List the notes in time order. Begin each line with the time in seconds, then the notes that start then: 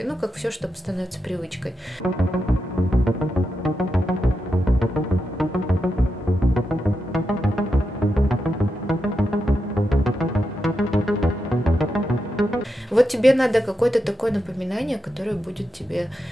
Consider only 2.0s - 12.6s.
2.05 F#3
2.19 F#2
2.34 F#3
2.48 B1
2.78 F#2
2.92 B1
3.07 A#2
3.21 D#3
3.36 F#2
3.65 D#3
3.80 F#3
3.94 F#2
4.09 F#3
4.23 B1
4.52 F#2
4.67 B1
4.81 A#2
4.96 D#3
5.11 F#2
5.40 D#3
5.54 F#3
5.69 F#2
5.83 F#3
5.98 B1
6.27 F#2
6.42 B1
6.56 B2
6.71 E3
6.85 G#2
7.14 E3
7.29 G#3
7.44 G#2
7.58 G#3
7.73 C#2
8.02 G#2
8.16 C#2
8.31 B2
8.46 E3
8.60 G#2
8.89 E3
9.04 G#3
9.18 G#2
9.33 G#3
9.47 C#2
9.77 G#2
9.91 C#2
10.06 B2
10.20 E3
10.35 G#2
10.64 E3
10.79 G#3
10.93 G#2
11.08 G#3
11.22 E2
11.51 B2
11.66 E2
11.81 D#3
11.95 G#3
12.10 B2
12.39 G#3
12.53 B3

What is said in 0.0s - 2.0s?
Ну, как все, что становится привычкой.